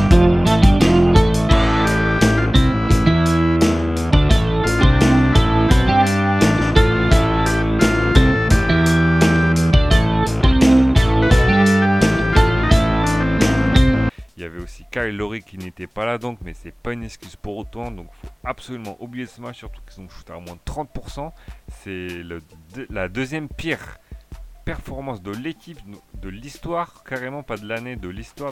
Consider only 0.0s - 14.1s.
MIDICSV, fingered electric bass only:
0, 0, Header, 1, 2, 480
1, 0, Start_track
1, 0, Key_signature, 0, "minor"
1, 0, Tempo, 700117
1, 1030, Time_signature, 4, 2, 24, 8
1, 9664, End_track
2, 0, Start_track
2, 0, Title_t, "Fingered electric bass"
2, 0, Program_c, 0, 33
2, 73, Note_on_c, 0, 29, 91
2, 295, Note_off_c, 0, 29, 0
2, 305, Note_on_c, 0, 33, 91
2, 420, Note_off_c, 0, 33, 0
2, 439, Note_on_c, 0, 31, 87
2, 545, Note_off_c, 0, 31, 0
2, 549, Note_on_c, 0, 29, 86
2, 773, Note_off_c, 0, 29, 0
2, 795, Note_on_c, 0, 33, 82
2, 1016, Note_off_c, 0, 33, 0
2, 1034, Note_on_c, 0, 33, 88
2, 1485, Note_off_c, 0, 33, 0
2, 1516, Note_on_c, 0, 33, 72
2, 1737, Note_off_c, 0, 33, 0
2, 1750, Note_on_c, 0, 36, 80
2, 1862, Note_off_c, 0, 36, 0
2, 1871, Note_on_c, 0, 33, 72
2, 1983, Note_off_c, 0, 33, 0
2, 1993, Note_on_c, 0, 33, 74
2, 2103, Note_off_c, 0, 33, 0
2, 2115, Note_on_c, 0, 40, 85
2, 2806, Note_off_c, 0, 40, 0
2, 2836, Note_on_c, 0, 38, 88
2, 2945, Note_off_c, 0, 38, 0
2, 2954, Note_on_c, 0, 33, 84
2, 3177, Note_off_c, 0, 33, 0
2, 3187, Note_on_c, 0, 33, 72
2, 3301, Note_off_c, 0, 33, 0
2, 3315, Note_on_c, 0, 36, 85
2, 3649, Note_off_c, 0, 36, 0
2, 3673, Note_on_c, 0, 33, 83
2, 3896, Note_off_c, 0, 33, 0
2, 3914, Note_on_c, 0, 35, 89
2, 4025, Note_off_c, 0, 35, 0
2, 4037, Note_on_c, 0, 43, 92
2, 4371, Note_off_c, 0, 43, 0
2, 4401, Note_on_c, 0, 33, 70
2, 4509, Note_off_c, 0, 33, 0
2, 4524, Note_on_c, 0, 33, 75
2, 4631, Note_off_c, 0, 33, 0
2, 4640, Note_on_c, 0, 33, 86
2, 4861, Note_off_c, 0, 33, 0
2, 4881, Note_on_c, 0, 33, 88
2, 5331, Note_off_c, 0, 33, 0
2, 5363, Note_on_c, 0, 33, 72
2, 5582, Note_off_c, 0, 33, 0
2, 5591, Note_on_c, 0, 36, 90
2, 5705, Note_off_c, 0, 36, 0
2, 5724, Note_on_c, 0, 33, 79
2, 5831, Note_off_c, 0, 33, 0
2, 5835, Note_on_c, 0, 33, 81
2, 5947, Note_off_c, 0, 33, 0
2, 5966, Note_on_c, 0, 40, 89
2, 6653, Note_off_c, 0, 40, 0
2, 6676, Note_on_c, 0, 38, 86
2, 6787, Note_off_c, 0, 38, 0
2, 6799, Note_on_c, 0, 33, 84
2, 7021, Note_off_c, 0, 33, 0
2, 7042, Note_on_c, 0, 33, 69
2, 7151, Note_off_c, 0, 33, 0
2, 7156, Note_on_c, 0, 36, 89
2, 7491, Note_off_c, 0, 36, 0
2, 7514, Note_on_c, 0, 33, 83
2, 7738, Note_off_c, 0, 33, 0
2, 7756, Note_on_c, 0, 35, 82
2, 7867, Note_off_c, 0, 35, 0
2, 7870, Note_on_c, 0, 43, 87
2, 8207, Note_off_c, 0, 43, 0
2, 8233, Note_on_c, 0, 33, 72
2, 8346, Note_off_c, 0, 33, 0
2, 8360, Note_on_c, 0, 33, 67
2, 8469, Note_off_c, 0, 33, 0
2, 8479, Note_on_c, 0, 33, 82
2, 8700, Note_off_c, 0, 33, 0
2, 8718, Note_on_c, 0, 33, 85
2, 9169, Note_off_c, 0, 33, 0
2, 9194, Note_on_c, 0, 33, 70
2, 9417, Note_off_c, 0, 33, 0
2, 9433, Note_on_c, 0, 36, 81
2, 9545, Note_off_c, 0, 36, 0
2, 9550, Note_on_c, 0, 33, 72
2, 9663, Note_off_c, 0, 33, 0
2, 9664, End_track
0, 0, End_of_file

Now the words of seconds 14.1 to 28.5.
Il y avait aussi Kyle Lowry qui n'était pas là donc, mais c'est pas une excuse pour autant. Donc faut absolument oublier ce match, surtout qu'ils ont shooté à moins de 30%. C'est la deuxième pire performance de l'équipe, de l'histoire, carrément pas de l'année, de l'histoire.